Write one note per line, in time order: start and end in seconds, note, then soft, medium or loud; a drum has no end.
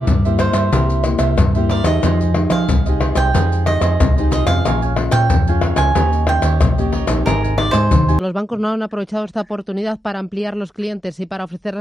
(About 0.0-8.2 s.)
0.00 0.23 A#4 soft
0.00 0.22 C5 medium
0.00 0.36 D5 medium
0.00 0.22 E5 medium
0.07 0.49 G2 medium
0.07 0.70 G2 medium
0.07 pandeiro medium
0.07 maracas medium
0.07 surdo medium
0.25 0.69 A#3 medium
0.25 0.69 E4 medium
0.25 0.69 G4 medium
0.25 0.38 A#4 soft
0.25 0.39 C5 soft
0.25 0.40 E5 soft
0.25 pandeiro soft
0.25 maracas soft
0.38 0.54 E4 soft
0.38 0.55 A#4 medium
0.38 1.67 C5 medium
0.38 0.54 C5 medium
0.38 0.53 E5 medium
0.38 pandeiro medium
0.38 tamborim medium
0.38 maracas medium
0.38 surdo soft
0.53 0.69 G2 medium
0.53 0.72 A#4 medium
0.53 0.71 C5 medium
0.53 0.70 E5 medium
0.53 pandeiro medium
0.53 tamborim medium
0.53 maracas medium
0.72 1.14 C2 medium
0.72 1.36 C3 medium
0.72 1.01 A#3 medium
0.72 1.03 E4 medium
0.72 1.01 E4 medium
0.72 1.01 G4 medium
0.72 1.03 A#4 medium
0.72 1.04 C5 medium
0.72 1.04 E5 medium
0.72 pandeiro medium
0.72 maracas medium
0.72 surdo medium
0.90 pandeiro soft
0.90 maracas soft
1.04 1.36 A#3 medium
1.04 1.36 E4 soft
1.04 1.37 G4 medium
1.04 muted cavaquinho stroke soft
1.04 pandeiro medium
1.04 tamborim medium
1.04 maracas medium
1.19 1.34 C2 medium
1.19 1.53 A#4 medium
1.19 1.53 C5 medium
1.19 1.52 E5 medium
1.19 pandeiro medium
1.19 tamborim medium
1.19 maracas medium
1.38 1.80 G2 medium
1.38 2.01 G2 medium
1.38 pandeiro medium
1.38 tamborim medium
1.38 maracas medium
1.38 surdo loud
1.55 1.83 A#3 medium
1.55 1.83 E4 medium
1.55 1.84 G4 medium
1.55 1.69 A#4 soft
1.55 1.70 C5 soft
1.55 1.70 E5 soft
1.55 pandeiro soft
1.55 maracas soft
1.69 1.85 E4 medium
1.69 1.85 A#4 medium
1.69 1.84 C5 medium
1.69 1.86 D5 medium
1.69 1.83 E5 medium
1.69 pandeiro medium
1.84 2.00 E2 medium
1.84 2.30 G#3 medium
1.84 2.31 D#4 medium
1.84 2.31 G4 medium
1.84 2.02 A#4 soft
1.84 2.51 D#5 medium
1.84 2.01 E5 soft
1.84 pandeiro medium
1.84 tamborim medium
1.84 maracas medium
1.84 surdo soft
2.03 2.45 F2 medium
2.03 2.66 F3 medium
2.03 2.19 F4 medium
2.03 2.19 G#4 medium
2.03 2.19 C5 medium
2.03 2.20 D#5 medium
2.03 pandeiro medium
2.03 tamborim medium
2.03 maracas medium
2.03 surdo medium
2.21 2.35 G#4 soft
2.21 2.34 C5 soft
2.21 2.35 D#5 soft
2.21 pandeiro soft
2.21 maracas soft
2.21 surdo soft
2.34 2.67 G#3 soft
2.34 2.67 D#4 medium
2.34 2.67 G4 medium
2.34 muted cavaquinho stroke soft
2.34 pandeiro medium
2.34 tamborim medium
2.50 2.65 F3 medium
2.50 2.84 G#4 medium
2.50 2.83 C5 medium
2.50 2.83 D#5 medium
2.50 3.14 F5 medium
2.50 pandeiro medium
2.50 tamborim medium
2.50 maracas medium
2.50 surdo soft
2.69 3.11 C2 medium
2.69 3.32 C3 medium
2.69 pandeiro medium
2.69 maracas medium
2.69 surdo medium
2.86 3.31 G#3 medium
2.86 3.31 D#4 medium
2.86 3.31 G4 medium
2.86 3.00 G#4 soft
2.86 3.01 C5 soft
2.86 3.01 D#5 soft
2.86 pandeiro soft
2.86 maracas soft
3.00 3.16 F4 soft
3.00 3.16 G#4 medium
3.00 3.15 C5 soft
3.00 3.14 D#5 medium
3.00 pandeiro medium
3.00 tamborim medium
3.00 surdo soft
3.15 3.31 C2 medium
3.15 3.33 G#4 soft
3.15 3.32 C5 medium
3.15 3.32 D#5 medium
3.15 3.63 G5 medium
3.15 pandeiro medium
3.15 tamborim medium
3.15 maracas medium
3.33 3.77 F2 loud
3.33 3.98 F3 medium
3.33 3.63 G#3 medium
3.33 3.63 D#4 medium
3.33 3.64 F4 medium
3.33 3.63 G4 medium
3.33 3.64 G#4 medium
3.33 3.65 C5 medium
3.33 3.65 D#5 medium
3.33 pandeiro medium
3.33 maracas medium
3.33 surdo medium
3.52 pandeiro soft
3.52 maracas soft
3.65 4.11 G#3 medium
3.65 4.11 D#4 medium
3.65 4.11 G4 medium
3.65 4.31 D#5 medium
3.65 muted cavaquinho stroke soft
3.65 pandeiro medium
3.65 tamborim medium
3.80 3.96 F2 medium
3.80 4.15 G#4 medium
3.80 4.14 C5 medium
3.80 4.13 D#5 medium
3.80 pandeiro medium
3.80 tamborim medium
3.80 maracas medium
4.00 4.42 C2 medium
4.00 4.63 C3 medium
4.00 pandeiro medium
4.00 tamborim medium
4.00 maracas medium
4.00 surdo loud
4.16 4.45 G#3 medium
4.16 4.45 D#4 medium
4.16 4.45 G4 medium
4.16 4.31 G#4 soft
4.16 4.31 C5 soft
4.16 4.32 D#5 medium
4.16 pandeiro soft
4.16 maracas soft
4.31 4.47 F4 medium
4.31 4.47 G#4 medium
4.31 4.46 C5 medium
4.31 4.46 D#5 medium
4.31 4.45 D#5 medium
4.31 pandeiro medium
4.31 maracas medium
4.46 4.62 F2 medium
4.46 4.92 G#3 medium
4.46 4.92 C#4 medium
4.46 4.93 F4 medium
4.46 4.64 G#4 soft
4.46 4.63 C5 soft
4.46 4.63 D#5 medium
4.46 5.09 F5 loud
4.46 pandeiro medium
4.46 tamborim medium
4.46 maracas medium
4.46 surdo soft
4.65 5.08 A#1 medium
4.65 5.28 A#2 medium
4.65 4.80 A#4 medium
4.65 4.81 C#5 medium
4.65 4.81 F5 medium
4.65 4.81 G#5 medium
4.65 pandeiro medium
4.65 tamborim medium
4.65 maracas medium
4.65 surdo medium
4.82 4.97 C#5 soft
4.82 4.97 F5 soft
4.82 4.97 G#5 soft
4.82 pandeiro soft
4.82 maracas soft
4.82 surdo soft
4.96 5.29 G#3 medium
4.96 5.29 C#4 medium
4.96 5.29 F4 medium
4.96 muted cavaquinho stroke soft
4.96 pandeiro medium
4.96 tamborim medium
5.11 5.27 A#2 medium
5.11 5.46 C#5 medium
5.11 5.45 F5 medium
5.11 5.77 G5 loud
5.11 pandeiro medium
5.11 tamborim medium
5.11 maracas medium
5.11 surdo soft
5.30 5.73 F2 medium
5.30 5.93 F2 medium
5.30 pandeiro medium
5.30 maracas medium
5.30 surdo loud
5.47 5.92 G#3 medium
5.47 5.92 C#4 medium
5.47 5.92 F4 medium
5.47 5.62 C#5 soft
5.47 5.63 F5 soft
5.47 5.63 G#5 medium
5.47 pandeiro soft
5.47 maracas soft
5.61 5.78 A#4 soft
5.61 5.78 C#5 medium
5.61 5.77 F5 soft
5.61 5.76 G#5 soft
5.61 pandeiro medium
5.61 tamborim medium
5.61 surdo soft
5.76 5.92 C#2 medium
5.76 5.95 C#5 medium
5.76 5.94 F5 medium
5.76 5.93 G#5 medium
5.76 6.28 G#5 loud
5.76 pandeiro medium
5.76 tamborim medium
5.76 maracas medium
5.95 6.38 D#2 loud
5.95 6.58 D#3 medium
5.95 6.23 A#3 soft
5.95 6.24 C#4 medium
5.95 6.27 D#4 medium
5.95 6.24 G4 medium
5.95 6.28 C#5 medium
5.95 6.28 D#5 medium
5.95 pandeiro medium
5.95 maracas medium
5.95 surdo medium
6.13 pandeiro soft
6.13 maracas soft
6.27 6.72 A#3 medium
6.27 6.72 C#4 soft
6.27 6.73 G4 medium
6.27 6.90 G5 medium
6.27 muted cavaquinho stroke soft
6.27 pandeiro medium
6.27 tamborim medium
6.42 6.58 D#2 medium
6.42 6.77 G4 medium
6.42 6.76 C#5 medium
6.42 6.75 D#5 medium
6.42 pandeiro medium
6.42 tamborim medium
6.42 maracas medium
6.61 7.03 A#1 medium
6.61 7.24 A#2 medium
6.61 pandeiro medium
6.61 tamborim medium
6.61 maracas medium
6.61 surdo loud
6.78 7.06 A#3 medium
6.78 7.06 C#4 medium
6.78 7.06 G4 medium
6.78 6.92 G4 soft
6.78 6.93 C#5 soft
6.78 6.93 D#5 medium
6.78 pandeiro soft
6.78 maracas soft
6.92 7.08 D#4 medium
6.92 7.08 G4 medium
6.92 7.07 C#5 medium
6.92 7.05 D#5 medium
6.92 pandeiro medium
7.07 7.23 A#1 medium
7.07 7.53 C4 medium
7.07 7.53 D#4 medium
7.07 7.54 G4 medium
7.07 7.24 G4 soft
7.07 7.24 C#5 soft
7.07 pandeiro medium
7.07 tamborim medium
7.07 maracas medium
7.07 surdo soft
7.25 7.69 G#1 medium
7.25 7.89 G#3 soft
7.25 7.41 G4 medium
7.25 7.60 A#4 loud
7.25 7.42 C5 medium
7.25 7.42 D#5 medium
7.25 7.42 G#5 medium
7.25 pandeiro medium
7.25 tamborim medium
7.25 maracas medium
7.25 surdo medium
7.43 7.57 C5 soft
7.43 7.58 D#5 soft
7.43 7.58 G#5 soft
7.43 pandeiro soft
7.43 maracas soft
7.43 surdo soft
7.58 8.03 C4 medium
7.58 8.03 D#4 medium
7.58 8.03 G4 medium
7.58 7.76 D5 loud
7.58 muted cavaquinho stroke soft
7.58 pandeiro medium
7.58 tamborim medium
7.71 7.89 G#2 medium
7.71 8.19 C5 loud
7.71 8.06 D#5 medium
7.71 8.06 G#5 medium
7.71 pandeiro medium
7.71 tamborim medium
7.71 maracas medium
7.71 surdo soft
7.75 8.07 C5 medium
7.91 8.19 D#2 medium
7.91 8.19 D#3 medium
7.91 pandeiro medium
7.91 maracas medium
7.91 surdo medium
8.08 8.19 C4 medium
8.08 8.19 D#4 medium
8.08 8.19 G4 medium
8.08 8.19 C5 soft
8.08 8.19 D#5 medium
8.08 8.19 G#5 medium
8.08 pandeiro soft
8.08 maracas soft